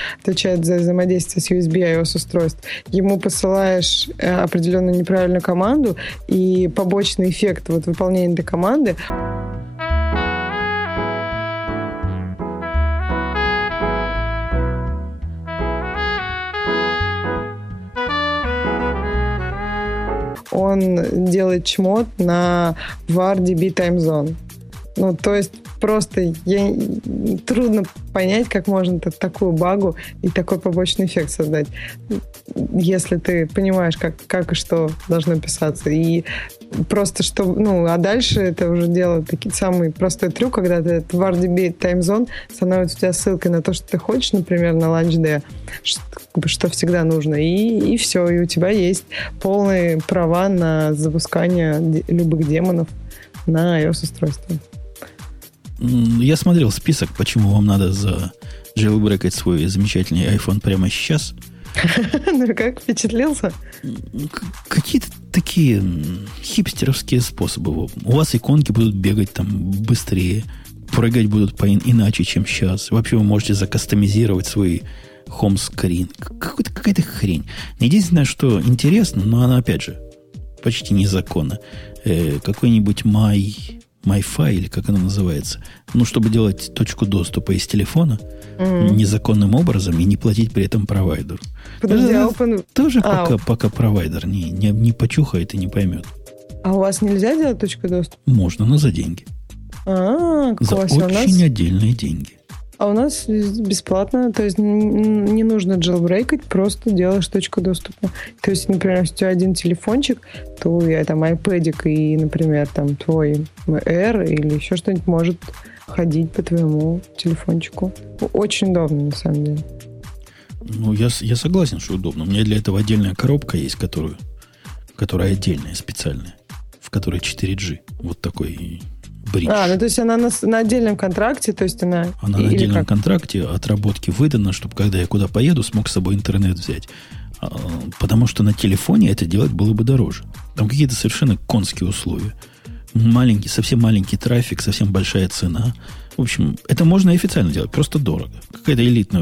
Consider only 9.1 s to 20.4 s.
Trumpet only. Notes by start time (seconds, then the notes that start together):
Already playing: E4
9.79 E4
10.15 F#4
10.50 G#4
10.86 E4
12.62 E4
13.00 F#4
13.35 G#4
13.70 E4
15.47 E4
15.82 F#4
15.95 G#4
16.19 F#4
16.54 G#4
17.96 B4
18.09 D5
18.45 B4
18.81 B4
18.94 G4
19.03 G#4
19.40 F#4
19.52 G#4